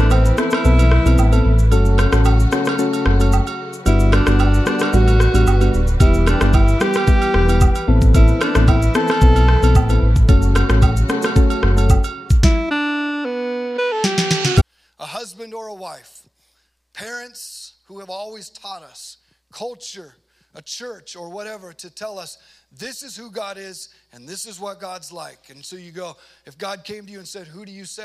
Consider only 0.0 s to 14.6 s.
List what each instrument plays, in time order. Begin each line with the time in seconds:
Already playing: string section E3 A3 E4 B4, alto saxophone D4
0.00 sub bass A1, synth keys B3 C4 E4 A4
0.10 alto saxophone C4, high agogo, low woodblock, shaker
0.25 shaker
0.37 synth keys B3 C4 E4 A4, alto saxophone E4, cross-stick, shaker
0.51 cross-stick, high agogo, shaker
0.65 sub bass B1, synth keys B3 C4 E4 A4, shaker
0.79 high agogo, shaker
0.91 cross-stick
1.05 sub bass B1, synth keys B3 C4 E4 A4, high agogo, shaker
1.18 sub bass A1, low woodblock, shaker
1.32 synth keys B3 C4 E4 A4, high agogo, shaker
1.45 sub bass A1
1.59 shaker
1.72 sub bass F#1, string section C#3 F#3 F#4, synth keys A3 C#4 F#4 A4, high agogo, shaker
1.85 shaker
1.98 cross-stick, high agogo, shaker
2.12 sub bass A1, synth keys A3 C#4 F#4 A4, cross-stick, shaker
2.25 high agogo, low woodblock, shaker
2.40 shaker
2.52 synth keys A3 C#4 F#4 A4, cross-stick, shaker
2.65 cross-stick, high agogo, shaker
2.79 synth keys A3 C#4 F#4 A4, shaker
2.93 high agogo, shaker
3.06 sub bass F#1, cross-stick
3.19 synth keys A3 C#4 F#4 A4, high agogo, shaker
3.32 low woodblock, shaker
3.47 high agogo, shaker
3.73 shaker
3.86 sub bass G1, string section D3 G3 F#4 B4, synth keys G3 B3 D4 F#4, alto saxophone E4, high agogo, shaker
3.99 shaker
4.12 alto saxophone D4, cross-stick, high agogo, shaker
4.26 sub bass G1, synth keys G3 B3 D4 F#4, cross-stick, shaker
4.39 high agogo, low woodblock, shaker
4.54 shaker
4.66 synth keys G3 B3 D4 F#4, alto saxophone D4, cross-stick, shaker
4.79 cross-stick, high agogo, shaker
4.93 sub bass A1, synth keys G3 B3 D4 F#4, alto saxophone F#4, shaker
5.08 high agogo, shaker
5.20 cross-stick, shaker
5.34 sub bass A1, synth keys G3 B3 D4 F#4, high agogo, shaker
5.47 sub bass G1, low woodblock, shaker
5.61 synth keys G3 B3 D4 F#4, high agogo, shaker
5.74 sub bass D1, shaker
5.87 shaker
6.00 sub bass E1, string section E3 G4, synth keys G3 B3 E4 G4, alto saxophone E4, kick, high agogo, shaker
6.14 shaker
6.26 alto saxophone D4, cross-stick, high agogo, shaker
6.41 sub bass G1, synth keys G3 B3 E4 G4, cross-stick, shaker
6.53 alto saxophone E4, kick, high agogo, low woodblock, shaker
6.68 shaker
6.80 synth keys G3 B3 E4 G4, alto saxophone G4, cross-stick, shaker
6.94 cross-stick, high agogo, shaker
7.07 synth keys G3 B3 E4 G4, kick, shaker
7.22 high agogo, shaker
7.34 sub bass E1, cross-stick
7.48 synth keys G3 B3 E4 G4, high agogo, shaker
7.61 kick, low woodblock, shaker
7.75 high agogo, shaker
7.88 sub bass A1, string section E3 A3 E4, synth keys B3 C4 E4 A4
8.01 kick, shaker
8.14 synth keys B3 C4 E4 A4, alto saxophone E4, kick, high agogo, shaker
8.28 shaker
8.41 alto saxophone D4, cross-stick, high agogo, shaker
8.55 sub bass A1, synth keys B3 C4 E4 A4, cross-stick, shaker
8.67 alto saxophone E4, kick, high agogo, low woodblock, shaker
8.82 shaker
8.94 synth keys B3 C4 E4 A4, alto saxophone A4, cross-stick, shaker
9.08 cross-stick, high agogo, shaker
9.21 sub bass B1, synth keys B3 C4 E4 A4, kick, shaker
9.36 high agogo, shaker
9.48 cross-stick
9.62 sub bass B1, synth keys B3 C4 E4 A4, high agogo, shaker
9.75 sub bass A1, kick, low woodblock, shaker
9.89 synth keys B3 C4 E4 A4, high agogo, shaker
10.02 sub bass A1
10.16 kick, shaker
10.28 sub bass F#1, string section C#3 F#3 F#4, synth keys A3 C#4 F#4 A4, kick, high agogo, shaker
10.42 shaker
10.55 cross-stick, high agogo, shaker
10.69 sub bass A1, synth keys A3 C#4 F#4 A4, cross-stick, shaker
10.82 kick, high agogo, low woodblock, shaker
10.97 shaker
11.09 synth keys A3 C#4 F#4 A4, cross-stick, shaker
11.22 cross-stick, high agogo, shaker
11.36 synth keys A3 C#4 F#4 A4, kick, shaker
11.50 high agogo, shaker
11.63 sub bass F#1, cross-stick
11.76 synth keys A3 C#4 F#4 A4, high agogo, shaker
11.89 kick, low woodblock, shaker
12.04 high agogo, shaker
12.30 kick, shaker
12.43 alto saxophone E4, kick, snare
12.71 alto saxophone D4
13.25 alto saxophone B3
13.50 reverse cymbal
13.78 alto saxophone B4
13.92 alto saxophone A4
14.04 alto saxophone G4, snare
14.18 snare
14.31 snare
14.45 alto saxophone F#4, snare
14.57 sub bass E1, string section E3 G3 G4 B4, synth keys G3 B3 E4 G4, alto saxophone G4, kick, high agogo, shaker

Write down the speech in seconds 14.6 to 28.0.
a husband or a wife, parents who have always taught us, culture a church or whatever to tell us this is who God is and this is what God's like. And so you go, if God came to you and said, Who do you say